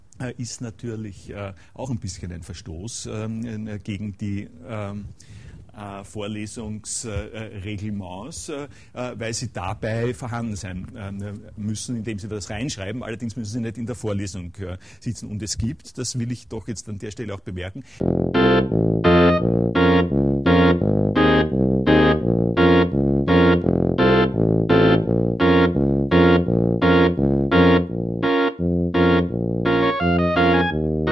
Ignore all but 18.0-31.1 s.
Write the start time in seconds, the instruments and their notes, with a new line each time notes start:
18.00 tuba F1
18.34 tuba C2, transistor combo organ C4 F4 A4
18.70 tuba A1
19.04 tuba F2, transistor combo organ C4 F4 A4 D#5
19.40 tuba A#1
19.75 tuba F2, transistor combo organ C#4 F4 A#4
20.11 tuba C#2
20.45 tuba F2, transistor combo organ C#4 F4 A#4
20.80 tuba G#1
21.16 tuba D#2, transistor combo organ C4 D#4 G#4
21.51 tuba C2
21.87 tuba D#2, transistor combo organ C4 D#4 G#4
22.21 tuba A#1
22.56 tuba F2, transistor combo organ C#4 F4 A#4
22.92 tuba C#2
23.27 tuba F2, transistor combo organ C#4 F4 A#4
23.63 tuba F1
23.98 tuba C2, transistor combo organ C4 F4 A4
24.34 tuba A1
24.69 tuba A1, transistor combo organ C4 F4 A4
25.05 tuba A#1
25.40 tuba F2, transistor combo organ C#4 F4 A#4
25.75 tuba C#2
26.11 tuba F2, transistor combo organ C#4 F4 A#4
26.47 tuba A#1
26.82 tuba F2, transistor combo organ C#4 F4 A#4
27.17 tuba C#2
27.52 tuba F2, transistor combo organ C#4 F4 A#4
27.89 tuba A#1
28.23 transistor combo organ C#4 F4 A#4
28.59 tuba F2
28.94 tuba F2, transistor combo organ C#4 F4 A#4
29.29 tuba A#1
29.65 transistor combo organ C#4 F4 A#4
29.83 transistor combo organ C#5
30.00 tuba F2, transistor combo organ F5
30.19 transistor combo organ D#5
30.36 tuba F2, transistor combo organ C#4 F4 A#4 F5
30.54 transistor combo organ G#5
30.71 tuba D#2
31.07 transistor combo organ D#4 F#4 A#4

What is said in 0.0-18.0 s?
ist natürlich auch ein bisschen ein Verstoß ähm, gegen die ähm, äh, Vorlesungsreglements, äh, äh, weil sie dabei vorhanden sein müssen, indem sie das reinschreiben. Allerdings müssen sie nicht in der Vorlesung sitzen. Und es gibt, das will ich doch jetzt an der Stelle auch bemerken,